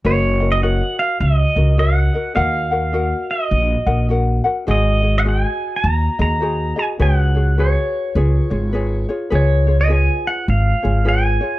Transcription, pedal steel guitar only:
0.06 0.49 C#5 medium
0.52 0.63 D#5 medium
0.63 0.99 F#5 medium
0.99 1.20 F5 medium
1.21 1.79 D#5 medium
1.79 2.35 F#5 medium
2.36 3.30 F5 medium
3.31 4.06 D#5 medium
4.71 5.17 D#5 medium
5.18 5.22 F#5 medium
5.29 5.46 G5 medium
5.46 5.75 G#5 medium
5.76 6.20 A#5 medium
6.22 6.79 A#5 loud
6.79 6.85 G#5 medium
7.02 7.61 F#5 medium
7.60 9.06 C#5 medium
9.35 9.77 C#5 medium
9.81 9.91 D#5 medium
9.93 10.27 G#5 medium
10.27 10.49 F#5 medium
10.50 11.08 F5 medium
11.09 11.58 G#5 medium

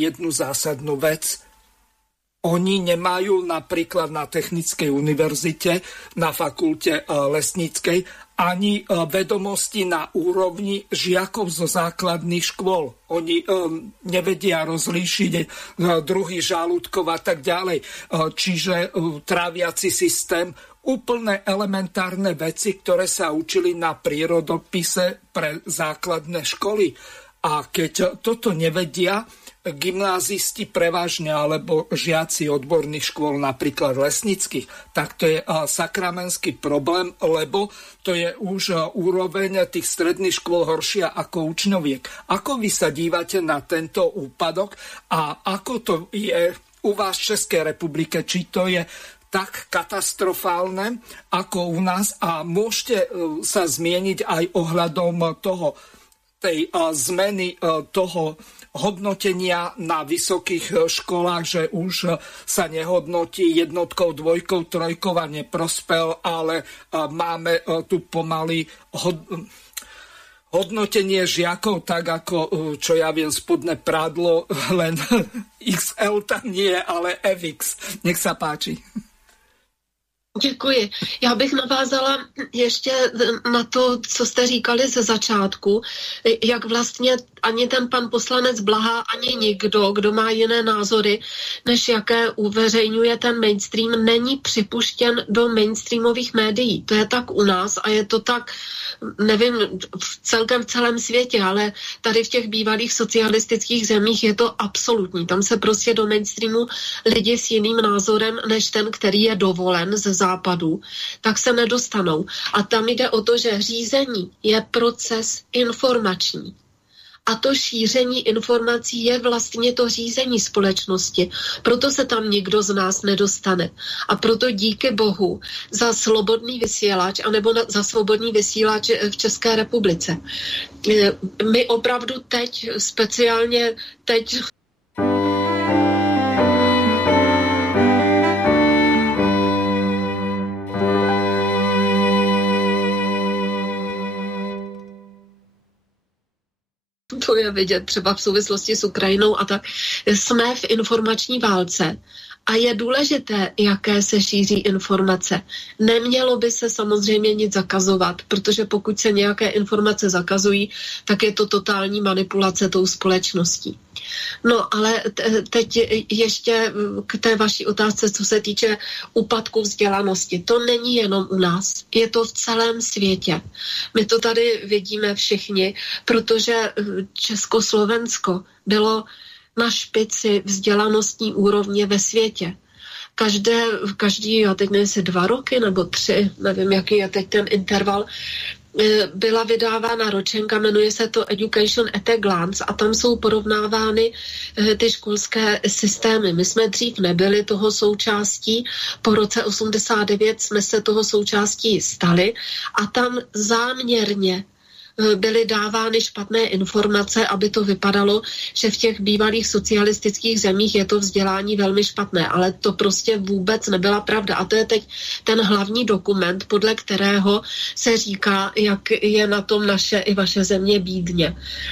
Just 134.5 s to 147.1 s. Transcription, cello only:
135.01 135.22 B3 medium
135.23 135.48 D4 medium
135.46 135.72 E4 medium
135.70 136.18 D4 medium
136.17 136.42 C4 medium
136.40 136.85 B3 medium
136.86 136.94 A3 medium
137.08 137.75 C4 medium
137.77 138.01 B3 medium
137.99 138.22 D4 medium
138.23 138.31 E4 medium
138.46 138.96 D4 medium
138.95 139.19 A3 medium
139.20 140.45 G3 medium
140.74 144.48 G3 medium

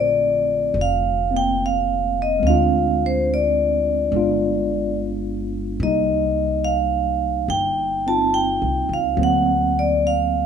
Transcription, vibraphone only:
0.00 0.79 D5 medium
0.81 1.36 F5 medium
1.36 1.62 G5 medium
1.66 2.21 F5 medium
2.22 2.47 D#5 medium
2.47 3.04 F5 medium
3.06 3.29 C5 medium
3.34 4.95 D5 medium
5.83 6.69 D#5 medium
6.64 7.45 F5 medium
7.50 8.08 G5 medium
8.08 8.35 A5 medium
8.34 8.92 G5 medium
8.93 9.20 F5 medium
9.23 9.79 F#5 medium
9.79 10.05 D5 medium
10.07 10.45 F5 medium

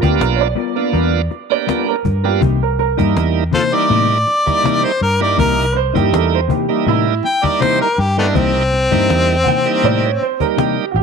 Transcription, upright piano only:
0.04 0.19 G4 medium
0.22 0.39 A#4 medium
0.36 0.40 C#5 medium
0.41 1.48 D5 medium
1.52 1.87 D5 medium
1.89 2.24 A#4 medium
2.25 2.61 G4 medium
2.63 2.78 A#4 medium
2.79 3.34 A#4 medium
5.72 5.76 B4 medium
5.77 5.94 C5 medium
5.97 6.12 G4 medium
6.15 6.32 A4 medium
6.34 6.49 C5 medium
6.51 6.86 G4 medium
6.88 7.23 E4 medium
9.43 9.48 F#5 medium
9.48 9.83 G5 loud
9.85 10.02 D5 medium
10.04 10.20 C#5 medium
10.22 10.40 C5 medium
10.41 10.57 A#4 medium
10.59 10.94 G4 medium
10.91 10.96 F#4 medium
10.96 11.02 G4 medium

